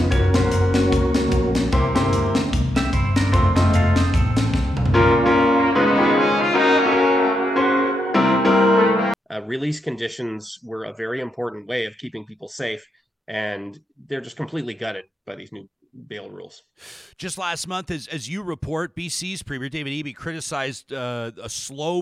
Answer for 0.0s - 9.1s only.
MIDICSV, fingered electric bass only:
0, 0, Header, 1, 2, 480
1, 0, Start_track
1, 0, Tempo, 400802
1, 141, Time_signature, 4, 2, 24, 8
1, 10942, End_track
2, 0, Start_track
2, 0, Title_t, "Fingered electric bass"
2, 0, Program_c, 0, 33
2, 139, Note_on_c, 0, 30, 99
2, 372, Note_off_c, 0, 30, 0
2, 417, Note_on_c, 0, 34, 81
2, 594, Note_off_c, 0, 34, 0
2, 619, Note_on_c, 0, 30, 75
2, 1031, Note_off_c, 0, 30, 0
2, 1106, Note_on_c, 0, 37, 71
2, 1515, Note_off_c, 0, 37, 0
2, 1579, Note_on_c, 0, 34, 77
2, 1992, Note_off_c, 0, 34, 0
2, 2067, Note_on_c, 0, 36, 91
2, 2299, Note_off_c, 0, 36, 0
2, 2337, Note_on_c, 0, 31, 73
2, 2517, Note_off_c, 0, 31, 0
2, 2548, Note_on_c, 0, 38, 77
2, 2959, Note_off_c, 0, 38, 0
2, 3029, Note_on_c, 0, 36, 70
2, 3440, Note_off_c, 0, 36, 0
2, 3506, Note_on_c, 0, 31, 76
2, 3919, Note_off_c, 0, 31, 0
2, 4000, Note_on_c, 0, 29, 90
2, 4230, Note_off_c, 0, 29, 0
2, 4261, Note_on_c, 0, 30, 81
2, 4442, Note_off_c, 0, 30, 0
2, 4473, Note_on_c, 0, 29, 80
2, 4884, Note_off_c, 0, 29, 0
2, 4957, Note_on_c, 0, 33, 79
2, 5366, Note_off_c, 0, 33, 0
2, 5432, Note_on_c, 0, 37, 74
2, 5666, Note_off_c, 0, 37, 0
2, 5705, Note_on_c, 0, 36, 76
2, 5885, Note_off_c, 0, 36, 0
2, 10942, End_track
0, 0, End_of_file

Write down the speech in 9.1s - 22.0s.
uh, release conditions were a very important way of keeping people safe, and they're just completely gutted by these new bail rules. Just last month, as, as you report, BC's Premier David Eby criticized uh, a slow